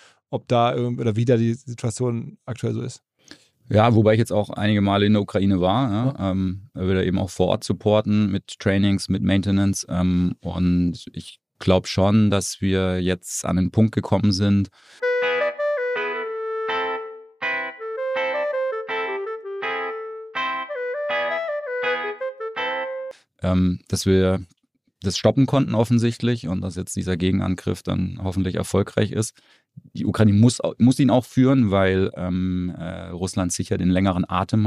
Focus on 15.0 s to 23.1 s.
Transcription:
15.02 clarinet B4
15.22 clean electric guitar B3 E4 G#4
15.41 clarinet D5
15.59 clarinet D5
15.77 clarinet B4
15.96 clean electric guitar B3 E4 B4, clarinet G#4
16.14 clarinet A4
16.69 clean electric guitar C4 E4 A4
17.42 clean electric guitar C4 E4 B4
17.79 clarinet A4
17.97 clarinet C5
18.16 clean electric guitar C4 E4 A4
18.34 clarinet D5
18.53 clarinet C5
18.72 clarinet A4
18.89 clean electric guitar C4 E4 A4, clarinet A4
19.08 clarinet G4
19.26 clarinet A4
19.44 clarinet G4
19.62 clean electric guitar C4 E4 G#4, clarinet A4
20.35 clean electric guitar C4 E4 C5
20.70 clarinet D5
20.75 clarinet B4
20.94 clarinet D5
21.10 clean electric guitar B3 E4 G#4
21.30 clarinet E5
21.49 clarinet D5
21.61 clarinet D5
21.67 clarinet B4
21.83 clean electric guitar B3 E4 G#4, clarinet B4
22.04 clarinet G#4
22.21 clarinet C5
22.40 clarinet A4
22.57 clean electric guitar C4 E4 A4, clarinet C5

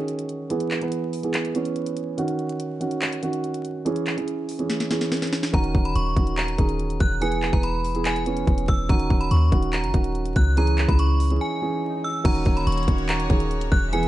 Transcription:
Already playing: grand piano D#3 C#4 F#4 G#4
0.08 closed hi-hat
0.19 closed hi-hat
0.29 closed hi-hat
0.50 grand piano E3 B3 G#4, closed hi-hat
0.60 closed hi-hat
0.71 clap, closed hi-hat
0.81 grand piano E3 B3 B4, closed hi-hat
0.92 closed hi-hat
1.13 open hi-hat
1.23 grand piano E3 B3 G#4, closed hi-hat
1.34 clap, closed hi-hat
1.45 closed hi-hat
1.54 grand piano E3 B3 C#4, closed hi-hat
1.65 closed hi-hat
1.76 closed hi-hat
1.86 closed hi-hat
1.97 closed hi-hat
2.17 grand piano D#3 C#4 F#4, closed hi-hat
2.28 closed hi-hat
2.39 closed hi-hat
2.49 closed hi-hat
2.60 closed hi-hat
2.80 grand piano D#3 C#4 F#4, closed hi-hat
2.91 closed hi-hat
3.02 clap, closed hi-hat
3.13 closed hi-hat
3.22 grand piano D#3 C#4 F#4, closed hi-hat
3.33 closed hi-hat
3.44 closed hi-hat
3.54 closed hi-hat
3.65 closed hi-hat
3.85 grand piano E3 C#4 G#4, closed hi-hat
3.96 closed hi-hat
4.06 clap, closed hi-hat
4.17 grand piano E3 C#4 G#4, closed hi-hat
4.28 closed hi-hat
4.49 open hi-hat
4.59 grand piano E3 C#4 G#4, closed hi-hat
4.70 snare, closed hi-hat
4.80 snare, closed hi-hat
4.90 grand piano E3 C#4 G#4, snare, closed hi-hat
5.01 snare, closed hi-hat
5.12 snare, closed hi-hat
5.17 closed hi-hat
5.22 snare, closed hi-hat
5.27 closed hi-hat
5.33 snare, closed hi-hat
5.43 snare, closed hi-hat
5.53 808-style bass D#1, grand piano D#3 C#4 F#4, synth bell A#5, kick, closed hi-hat
5.64 closed hi-hat
5.75 808-style bass D#1, kick, closed hi-hat
5.85 synth bell B5, closed hi-hat
5.95 808-style bass D#1, synth bell C#6, closed hi-hat
6.16 808-style bass D#1, grand piano D#3 C#4 F#4, kick, closed hi-hat
6.27 closed hi-hat
6.37 synth bell A#5, clap, closed hi-hat
6.48 closed hi-hat
6.58 808-style bass D#1, grand piano D#3 C#4 G#4, kick, closed hi-hat
6.69 closed hi-hat
6.79 closed hi-hat
6.90 closed hi-hat
7.00 808-style bass E1, synth bell F#6, kick, closed hi-hat
7.21 grand piano E3 B3 G#4, synth bell G#5, closed hi-hat
7.32 closed hi-hat
7.42 clap, closed hi-hat
7.53 808-style bass E1, grand piano E3 B3 B4, synth bell A#5, kick, closed hi-hat
7.63 synth bell B5, closed hi-hat
7.84 open hi-hat
7.95 grand piano E3 B3 G#4, closed hi-hat
8.05 synth bell G#5, clap, closed hi-hat
8.16 closed hi-hat
8.26 grand piano E3 B3 C#4, closed hi-hat
8.37 closed hi-hat
8.47 808-style bass E1, kick, closed hi-hat
8.58 closed hi-hat
8.68 808-style bass E1, synth bell E6, kick, closed hi-hat
8.89 808-style bass D#1, grand piano D#3 C#4 F#4, synth bell A#5, kick, closed hi-hat, swell
8.99 closed hi-hat
9.10 808-style bass D#1, kick, closed hi-hat
9.21 synth bell B5, closed hi-hat
9.31 808-style bass D#2, synth bell C#6, closed hi-hat
9.51 808-style bass D#1, grand piano D#3 C#4 F#4, kick, closed hi-hat
9.62 closed hi-hat
9.73 synth bell A#5, clap, closed hi-hat
9.84 808-style bass F#1, closed hi-hat
9.93 808-style bass D#1, grand piano D#3 C#4 F#4, kick, closed hi-hat
10.04 closed hi-hat
10.15 closed hi-hat
10.26 closed hi-hat
10.36 808-style bass C#2, synth bell F#6, kick, closed hi-hat
10.56 grand piano E3 C#4 G#4, synth bell A#5, closed hi-hat
10.67 closed hi-hat
10.78 clap, closed hi-hat
10.88 808-style bass C#2, grand piano E3 C#4 G#4, synth bell B5, kick, closed hi-hat
10.99 synth bell C#6, closed hi-hat
11.20 open hi-hat
11.30 grand piano E3 C#4 G#4, closed hi-hat
11.41 synth bell G#5
11.61 grand piano E3 C#4 G#4
12.04 synth bell E6
12.24 808-style bass D#1, grand piano D#3 C#4 F#4, string section D#3 A#3 F#4 C#5, synth bell A#5, kick, closed hi-hat, crash
12.35 closed hi-hat
12.45 808-style bass D#1, kick, closed hi-hat
12.57 synth bell B5, closed hi-hat
12.67 808-style bass D#1, synth bell C#6, closed hi-hat
12.72 closed hi-hat
12.77 closed hi-hat
12.83 closed hi-hat
12.87 808-style bass D#1, grand piano D#3 C#4 F#4, kick, closed hi-hat
12.98 closed hi-hat
13.09 synth bell A#5, clap, closed hi-hat
13.20 closed hi-hat
13.29 808-style bass D#1, grand piano D#3 C#4 G#4, kick, closed hi-hat
13.40 closed hi-hat
13.51 closed hi-hat
13.61 closed hi-hat
13.72 808-style bass E1, synth bell F#6, kick
13.92 grand piano E3 B3 G#4, string section E3 B3 G#4 E5, synth bell G#5, closed hi-hat
14.03 closed hi-hat

